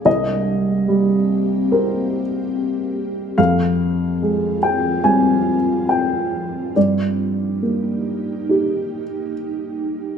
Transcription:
<<
  \new Staff \with { instrumentName = "Upright piano" } { \time 4/4 \key f \dorian \tempo 4 = 72 ees''1 | f''4. g''8 aes''4 g''4 | d''2. r4 | }
  \new Staff \with { instrumentName = "Upright piano" } { \time 4/4 \key f \dorian c,4 g4 <c' bes'>2 | f,4 aes4 <g c'>2 | g,4 bes4 <ees' g'>2 | }
  \new Staff \with { instrumentName = "Ambient pad" } { \time 4/4 \key f \dorian <bes c' g'>1 | <f c' f'>1 | <bes ees' g'>1 | }
>>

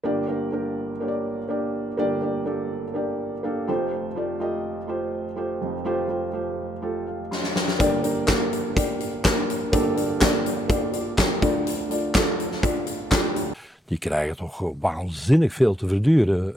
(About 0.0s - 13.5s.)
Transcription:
<<
  \new Staff \with { instrumentName = "Felt piano" } { \time 4/4 \key g \minor \tempo 4 = 124 << { r1 | r2. f''8 g''8 | r1 | r2 r8 <a' f''>8 <ees'' c'''>8 g''8~ |
g''8 r2. r8 | r2 r8 <f' d''>8 <bes' g''>4 | r1 | } \\ { <bes d' g' d''>8 <bes d' g' bes'>8 <bes d' g' bes'>8. r16 <bes d' g' cis'' d''>8. r16 <bes d' g' d''>8. r16 | <bes d' g' d''>8 <bes d' g' d''>8 <bes d' g' a'>8. r16 <bes d' g' d''>8. r16 <bes d' g' a'>8 <a f' g' c''>8~ | <a f' g' c''>8 <a f' g' d''>8 <a f' g' ees''>8. r16 <a f' g' c''>8. r16 <a f' g' c''>8. r16 | <a f' g' c''>8 <a f' g' c''>8 <a f' g' c''>8. r16 <a f' g' a'>8. r4 r16 |
<bes d' g' d''>8 <bes d' g' bes'>8 <bes d' g' a'>8. r16 <bes d' g' d''>8. r16 <bes d' g' bes'>8. r16 | <bes d' g' a'>8 <bes d' g' d''>8 <bes d' g' d''>8. r16 <bes d' g' d''>8. r8. <a d' f' d''>8~ | <a d' f' d''>8 <a d' f' d''>8 <a d' f' a'>8. r16 <a d' f' d''>8. r16 <a d' f' g'>8. r16 | } >> }
  \new Staff \with { instrumentName = "Felt piano" } { \clef bass \time 4/4 \key g \minor <g,, g,>1 | <g,, g,>2.~ <g,, g,>8 <f,, f,>8~ | <f,, f,>2.~ <f,, f,>8 <f,, f,>8~ | <f,, f,>2.~ <f,, f,>8 r8 |
<g,, g,>1 | <g,, g,>2.~ <g,, g,>8 <d, d>8~ | <d, d>2.~ <d, d>8 <d, d>8 | }
  \new DrumStaff \with { instrumentName = "Drums" } \drummode { \time 4/4 r4 r4 r4 r4 | r4 r4 r4 r4 | r4 r4 r4 r4 | r4 r4 r4 sn16 sn16 sn16 sn16 |
<hh bd>8 hh8 <hc hh bd sn>8 hh8 <hh bd>8 hh8 <hc hh bd sn>8 hh8 | <hh bd>8 hh8 <hc hh bd sn>8 hh8 <hh bd>8 hh8 <hc hh bd sn>8 <hh bd>8 | hh8 hh8 <hc hh bd sn>8 hh16 sn16 <hh bd>8 hh8 <hc hh bd sn>8 hh8 | }
>>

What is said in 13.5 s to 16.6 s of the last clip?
Die krijgen toch waanzinnig veel te verduren.